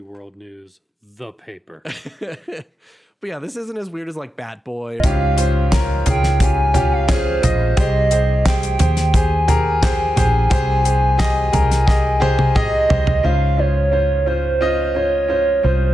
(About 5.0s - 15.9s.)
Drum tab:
HH |x-x-x-x-x-x-x-x-|x-x-xxxxx-x-x-x-|x-x-x-xx--------|----------------|
CP |----x-------x---|----x-------x---|----x-----------|----------------|
SD |----o--o----o---|----o--o----o---|----o--oo-------|----------------|
T1 |----------------|----------------|----------oo----|----------------|
T2 |----------------|----------------|------------o---|----------------|
FT |------o---o---o-|------o---o---o-|------o-------oo|----------------|
BD |o---o---o---o---|o---o---o---o---|o---o---o---o---|----------------|